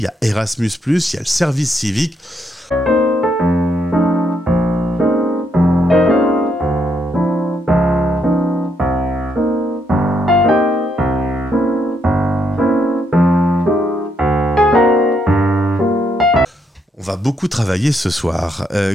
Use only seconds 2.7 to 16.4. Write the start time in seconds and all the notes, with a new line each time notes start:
2.70 C#5
2.86 A#3 C4 D#4 C5
3.23 A4
3.39 F2
3.92 F3 A3 C#4 D#4
4.46 A#1
4.99 G#3 A#3 C4 C#4 D#4
5.54 F1 F2
5.90 D#4 A#4 C5 D#5
6.06 G#3 A#3 C4 C#4 D#4 F4 E5
6.10 C5 C#5 F5
6.60 D2
7.14 F3 C4 D4 E4
7.68 C#2 F3
8.23 F3 B3 C#4 D#4
8.80 C2
9.36 A#3 C4 D#4
9.89 G1 G2
10.28 F4 F5
10.44 A#3 C4 D#4
10.48 G4 C5 D#5 G5
10.98 C2
11.52 A#3 C4 C#4 E4
12.04 G1
12.58 A#3 C4 C#4 E4
13.13 F2 F3
13.66 G#3 D#4 F4 G4
14.19 D2
14.57 G#4 G#5
14.72 A#3 C4 D4 F#4 A#4 F5 F#5 A#5
15.27 G2
15.79 G3 A#3 F4
16.20 F5
16.34 C2 E5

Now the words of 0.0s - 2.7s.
y a Erasmus+, il y a le service civique.